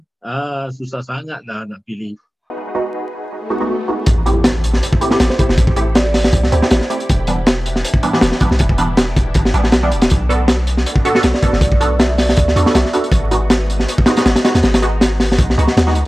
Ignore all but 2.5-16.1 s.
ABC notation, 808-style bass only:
X:1
M:4/4
L:1/16
Q:"Swing 16ths" 1/4=159
K:Ador
V:1 name="808-style bass" clef=bass
z16 | A,,,8 z4 A,,, z2 E,,, | A,,,8 C,,2 D,, z A,,, z3 | E,,,8 z4 E,,, z2 B,,, |
E,,,8 G,,,2 A,,,2 B,,,2 E,,,2 | B,,,8 z4 B,,, z2 F,,, | B,,,8 D,,2 E,, z B,,, z3 | ^G,,,8 z4 G,,, z2 ^D,, |
^G,,,8 B,,,2 ^C,, z ^D,,2 C,, z |]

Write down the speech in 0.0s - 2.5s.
ah, susah sangat lah nak pilih.